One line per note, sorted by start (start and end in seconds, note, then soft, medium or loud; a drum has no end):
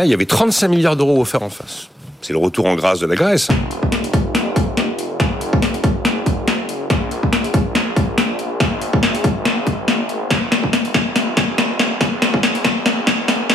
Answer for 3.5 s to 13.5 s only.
3.50 5.18 F1 medium
3.71 closed hi-hat medium
3.83 kick medium
3.92 snare soft
3.92 closed hi-hat medium
4.04 closed hi-hat medium
4.13 kick loud
4.13 closed hi-hat medium
4.35 snare soft
4.35 closed hi-hat medium
4.56 kick medium
4.56 closed hi-hat medium
4.77 snare soft
4.77 closed hi-hat medium
4.99 closed hi-hat medium
5.20 6.88 F#1 medium
5.20 kick loud
5.20 snare soft
5.20 closed hi-hat medium
5.41 closed hi-hat medium
5.53 kick loud
5.62 snare soft
5.62 closed hi-hat medium
5.74 closed hi-hat medium
5.84 kick loud
5.84 closed hi-hat medium
6.05 snare medium
6.05 closed hi-hat medium
6.26 kick medium
6.26 closed hi-hat medium
6.48 snare medium
6.48 closed hi-hat medium
6.69 closed hi-hat medium
6.90 8.58 A#1 medium
6.90 kick loud
6.90 snare medium
6.90 closed hi-hat medium
7.11 closed hi-hat medium
7.23 kick medium
7.33 snare medium
7.33 closed hi-hat medium
7.44 closed hi-hat medium
7.54 kick loud
7.54 closed hi-hat medium
7.75 snare medium
7.75 closed hi-hat medium
7.96 kick loud
7.96 closed hi-hat medium
8.18 snare medium
8.18 closed hi-hat medium
8.39 closed hi-hat medium
8.60 10.29 G#1 medium
8.60 kick loud
8.60 snare medium
8.60 closed hi-hat medium
8.81 closed hi-hat medium
8.93 kick loud
9.03 snare medium
9.03 closed hi-hat medium
9.15 closed hi-hat medium
9.24 kick loud
9.24 closed hi-hat medium
9.45 snare medium
9.45 closed hi-hat medium
9.67 kick medium
9.67 closed hi-hat medium
9.88 snare medium
9.88 closed hi-hat medium
10.09 closed hi-hat medium
10.30 11.99 F1 medium
10.30 kick loud
10.30 snare medium
10.30 closed hi-hat medium
10.52 snare medium
10.52 closed hi-hat medium
10.64 kick medium
10.73 snare medium
10.73 closed hi-hat medium
10.85 closed hi-hat medium
10.94 kick loud
10.94 snare medium
10.94 closed hi-hat medium
11.16 snare medium
11.16 closed hi-hat medium
11.37 kick loud
11.37 snare medium
11.37 closed hi-hat medium
11.58 snare medium
11.58 closed hi-hat medium
11.79 snare medium
11.79 closed hi-hat medium
12.01 13.55 F#1 medium
12.01 kick loud
12.01 snare medium
12.01 closed hi-hat medium
12.22 snare medium
12.22 closed hi-hat medium
12.34 kick loud
12.43 snare medium
12.43 closed hi-hat medium
12.55 closed hi-hat medium
12.64 kick loud
12.64 snare medium
12.64 closed hi-hat medium
12.86 snare medium
12.86 closed hi-hat medium
13.07 kick medium
13.07 snare medium
13.07 closed hi-hat medium
13.28 snare medium
13.28 closed hi-hat medium
13.50 snare medium
13.50 closed hi-hat medium